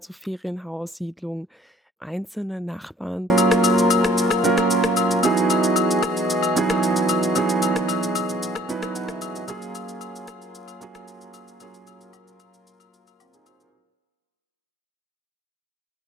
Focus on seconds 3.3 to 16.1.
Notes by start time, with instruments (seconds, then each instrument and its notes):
Already playing: grand piano F#3 A#3 C#4 F4 G#4 A#4, harmonium F#3 A#3 F4 A#4
3.38 high agogo, shaker
3.51 cross-stick, shaker
3.64 high agogo, shaker
3.78 shaker
3.90 high agogo, shaker
4.04 cross-stick, shaker
4.18 shaker
4.30 cross-stick, high agogo, shaker
4.43 grand piano F#3 A#3 C#4 F4 A#4, shaker
4.58 cross-stick, high agogo, shaker
4.71 shaker
4.84 cross-stick, shaker
4.97 high agogo, shaker
5.11 shaker
5.23 harmonium E3 F#4 G#4 D#5, grand piano F#3 B3 D#4 E4 G#4, high agogo, shaker
5.37 shaker
5.50 high agogo, shaker
5.64 shaker
5.76 high agogo, shaker
5.91 shaker
6.02 cross-stick, high agogo, shaker
6.17 shaker
6.30 shaker
6.43 high agogo, shaker
6.56 grand piano F#3 B3 D#4 E4 G#4, shaker
6.70 cross-stick, high agogo, shaker
6.83 shaker
6.96 shaker
7.09 high agogo, shaker
7.23 shaker
7.35 grand piano F#3 B3 D#4 E4 G#4, high agogo, shaker
7.49 shaker
7.62 high agogo, shaker
7.76 cross-stick, shaker
7.88 high agogo, shaker
8.03 shaker
8.15 high agogo, shaker
8.29 shaker
8.43 shaker
8.55 cross-stick, high agogo, shaker
8.68 grand piano F#3 B3 D#4 E4 B4, shaker
8.83 cross-stick, high agogo, shaker
8.96 grand piano C#5 F#5, shaker
9.09 grand piano B4 E5, cross-stick, shaker
9.22 high agogo, shaker
9.36 grand piano G#4 D#5, shaker
9.47 grand piano F#3 A#3 C#4 F4 G#4, harmonium F#3 A#3 F4 G#4, high agogo, shaker
9.62 shaker
9.75 high agogo, shaker
9.89 shaker
10.01 high agogo, shaker
10.16 shaker
10.28 cross-stick, high agogo, shaker
10.42 shaker
10.55 shaker
10.68 high agogo, shaker
10.81 grand piano F#3 A#3 C#4 F4 G#4, shaker
10.95 cross-stick, high agogo, shaker
11.08 shaker
11.21 shaker
11.34 high agogo, shaker
11.48 shaker
11.60 grand piano F#3 A#3 C#4 F4 G#4, harmonium A#4, high agogo, shaker
11.74 shaker
11.87 high agogo, shaker
12.01 shaker
12.13 high agogo, low woodblock, shaker
12.28 shaker
12.40 high agogo, shaker
12.54 shaker
12.67 shaker
12.80 high agogo, shaker
12.94 shaker
13.07 high agogo, shaker
13.20 grand piano C4 F4, low woodblock, shaker
13.34 grand piano D#4 G#4, shaker
13.46 grand piano F#4 C5, high agogo, shaker
13.60 grand piano F4 A#4, shaker